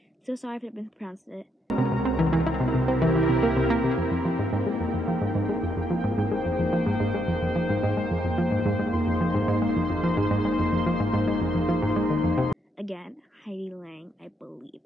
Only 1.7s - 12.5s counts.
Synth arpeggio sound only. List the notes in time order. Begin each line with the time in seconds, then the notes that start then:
1.78 C3
1.92 C3
2.05 C4
2.19 E3
2.33 E3
2.47 E4
2.60 C3
2.74 C3
2.88 C4
3.02 E3
3.15 E3
3.29 C3
3.43 A#3
3.56 C3
3.70 A#3
3.84 C3
3.98 F2
4.11 F2
4.25 F3
4.39 G#2
4.53 G#2
4.66 G#3
4.80 F2
4.94 F2
5.08 F3
5.21 G#2
5.35 G#2
5.49 G#3
5.63 F2
5.77 F2
5.90 F3
6.04 G#2
6.18 G#2
6.32 G#3
6.46 F2
6.59 F2
6.73 F3
6.87 G#2
7.00 G#2
7.14 G#3
7.28 F2
7.42 F2
7.56 F3
7.69 G#2
7.83 G#2
7.97 G#3
8.11 F2
8.25 F2
8.38 F3
8.52 G#2
8.66 G#2
8.80 G#3
8.93 F2
9.07 F2
9.21 F3
9.35 G#2
9.48 G#2
9.62 G#3
9.76 F2
9.90 F2
10.04 F3
10.17 G#2
10.31 G#2
10.45 G#3
10.59 F2
10.72 F2
10.86 F3
11.00 G#2
11.13 G#2
11.27 G#3
11.41 F2
11.55 F2
11.69 F3
11.82 G#2
11.96 G#3
12.10 D#3
12.23 F2
12.37 C3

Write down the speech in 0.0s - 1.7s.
So sorry if I mispronounced it.